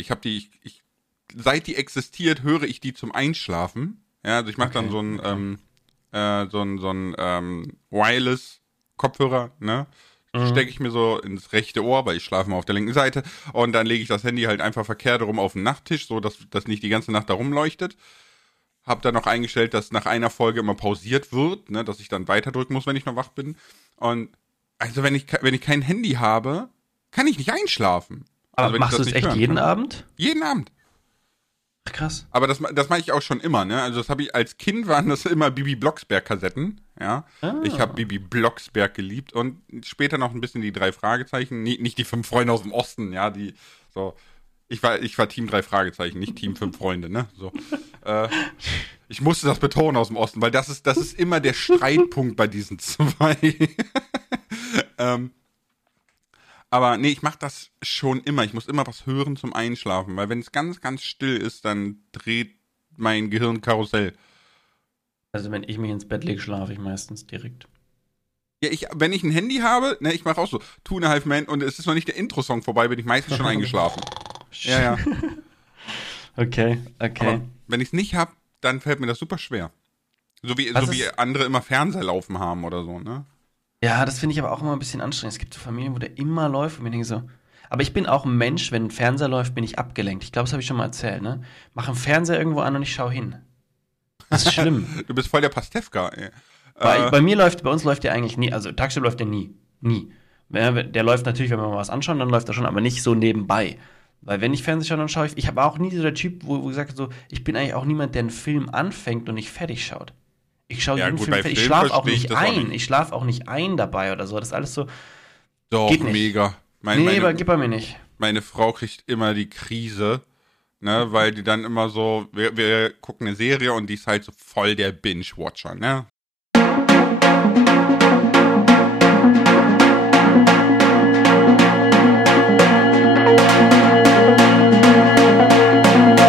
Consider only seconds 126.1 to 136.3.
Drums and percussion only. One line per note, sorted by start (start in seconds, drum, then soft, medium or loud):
126.55 closed hi-hat medium
126.66 snare soft
126.77 closed hi-hat medium
126.99 closed hi-hat medium
127.22 closed hi-hat medium
127.44 closed hi-hat medium
127.67 closed hi-hat medium
127.89 closed hi-hat medium
128.11 closed hi-hat medium
128.34 open hi-hat medium
128.56 closed hi-hat medium
128.68 closed hi-hat soft
128.79 closed hi-hat medium
129.01 closed hi-hat medium
129.23 closed hi-hat medium
129.46 closed hi-hat medium
129.57 snare soft
129.68 closed hi-hat medium
129.91 closed hi-hat medium
130.13 closed hi-hat medium
130.25 snare soft
130.35 closed hi-hat medium
130.58 closed hi-hat medium
130.80 closed hi-hat medium
131.02 closed hi-hat medium
131.25 closed hi-hat medium
131.47 closed hi-hat medium
131.70 closed hi-hat medium
131.92 open hi-hat medium
132.14 closed hi-hat medium
132.26 closed hi-hat soft
132.37 closed hi-hat medium
132.59 closed hi-hat medium
132.82 closed hi-hat medium
133.04 closed hi-hat medium
133.16 snare soft
133.26 closed hi-hat medium
133.49 closed hi-hat medium
133.71 closed hi-hat medium
133.83 snare soft
133.94 closed hi-hat medium
134.16 closed hi-hat medium
134.38 closed hi-hat medium
134.61 closed hi-hat medium
134.83 closed hi-hat medium
135.06 closed hi-hat medium
135.28 closed hi-hat medium
135.50 open hi-hat medium
135.73 closed hi-hat medium
135.84 closed hi-hat soft
135.95 closed hi-hat medium
136.17 closed hi-hat medium